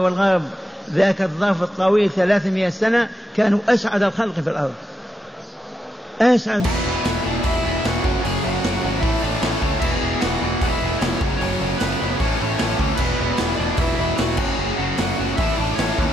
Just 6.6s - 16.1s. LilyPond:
<<
  \new Staff \with { instrumentName = "Lead electric guitar" } { \time 4/4 \key e \mixolydian \tempo 4 = 151 <b b'>4. <d' d''>8 <e' e''>8 <e' e''>8 <fis' fis''>4 | <gis' gis''>8 <fis' fis''>4. <e' e''>8 <d' d''>8 <cis' cis''>8. r16 | <e' e''>16 <gis' gis''>8. <fis' fis''>16 <fis' fis''>8. <fis' fis''>16 <e' e''>8. <cis' cis''>4 | <cis' cis''>4 <b b'>8 <b b'>8 <cis' cis''>4 <cis' cis''>8. r16 |
<b b'>4. <d' d''>8 <e' e''>8 <e' e''>8 <fis' fis''>4 | <gis' gis''>8 <fis' fis''>4. <e' e''>8 <d' d''>8 <cis' cis''>8. r16 | }
  \new Staff \with { instrumentName = "Overdriven electric guitar" } { \clef bass \time 4/4 \key e \mixolydian <e, b, e>8 <e, b, e>8 <e, b, e>8 <e, b, e>8 <e, b, e>8 <e, b, e>8 <e, b, e>8 <fis, cis fis>8 | <fis, cis fis>8 <fis, cis fis>8 <fis, cis fis>8 <fis, cis fis>8 <a, e a>8 <a, e a>8 <a, e a>8 <a, e a>8 | <e, b, e>8 <e, b, e>8 <e, b, e>8 <e, b, e>8 <e, b, e>8 <e, b, e>8 <e, b, e>8 <fis, cis fis>8 | <fis, cis fis>8 <fis, cis fis>8 <fis, cis fis>8 <fis, cis fis>8 <a, e a>8 <a, e a>8 <a, e a>8 <a, e a>8 |
<e, b, e>8 <e, b, e>8 <e, b, e>8 <e, b, e>8 <e, b, e>8 <e, b, e>8 <e, b, e>8 <fis, cis fis>8 | <fis, cis fis>8 <fis, cis fis>8 <fis, cis fis>8 <fis, cis fis>8 <a, e a>8 <a, e a>8 <a, e a>8 <a, e a>8 | }
  \new Staff \with { instrumentName = "Picked electric bass" } { \clef bass \time 4/4 \key e \mixolydian e,,8 e,,8 e,,8 e,,8 e,,8 e,,8 e,,8 fis,,8 | fis,,8 fis,,8 fis,,8 gis,,8 a,,8 a,,8 a,,8 d,8 | e,,8 e,,8 e,,8 e,,8 e,,8 e,,8 f,,8 fis,,8 | fis,,8 fis,,8 fis,,8 fis,,8 a,,8 a,,8 a,,8 d,8 |
e,,8 e,,8 e,,8 e,,8 e,,8 e,,8 e,,8 fis,,8 | fis,,8 fis,,8 fis,,8 fis,,8 a,,8 a,,8 a,,8 dis,8 | }
  \new DrumStaff \with { instrumentName = "Drums" } \drummode { \time 4/4 <cymc bd>4 <hho sn>4 <hho bd>4 <hho sn>8 bd8 | hho4 <hho sn>4 <hho bd>4 <hho sn>8 bd8 | <cymc bd>4 <hho sn>4 <hho bd>4 <hho sn>8 bd8 | hho4 <hho sn>4 <hho bd>4 <hho sn>8 bd8 |
<cymc bd>4 <hho sn>4 <hho bd>4 <hho sn>8 <cymc bd>8 | r4 <hho sn>4 <hho bd>4 <hho sn>8 bd8 | }
>>